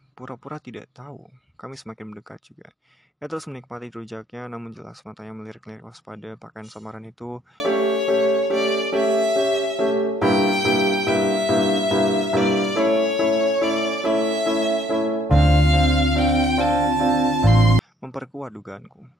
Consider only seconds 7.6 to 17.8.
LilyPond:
<<
  \new Staff \with { instrumentName = "Violin" } { \time 6/8 \key a \phrygian \tempo 4. = 47 cis''4 d''8 e''4 r8 | g''4 e''4. d''8 | cis''4 d''8 e''4 r8 | f''4 g''8 a''4 c'''8 | }
  \new Staff \with { instrumentName = "Upright piano" } { \time 6/8 \key a \phrygian <a cis' g'>8 <a cis' g'>8 <a cis' g'>8 <a cis' g'>8 <cis' g'>8 <a cis' g'>8 | <g, bes e' g'>8 <g, bes e' g'>8 <g, bes e' g'>8 <g, bes e' g'>8 <g, bes e' g'>8 <g, bes e' g'>8 | <a cis' e'>8 <a cis' e'>8 <a cis' e'>8 <a cis' e'>8 <a cis' e'>8 <a cis' e'>8 | <c' d' f'>8 <c' d' f'>8 <c' d' f'>8 <c' d' f'>8 <c' d' f'>8 <c' d' f'>8 | }
  \new Staff \with { instrumentName = "Tonewheel organ" } { \time 6/8 \key a \phrygian r2. | r2. | r2. | <d c' f'>2. | }
  \new Staff \with { instrumentName = "Fingered electric bass" } { \clef bass \time 6/8 \key a \phrygian r2. | r2. | r2. | d,2~ d,8 a,,8 | }
>>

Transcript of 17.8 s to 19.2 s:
memperkuat dugaanku.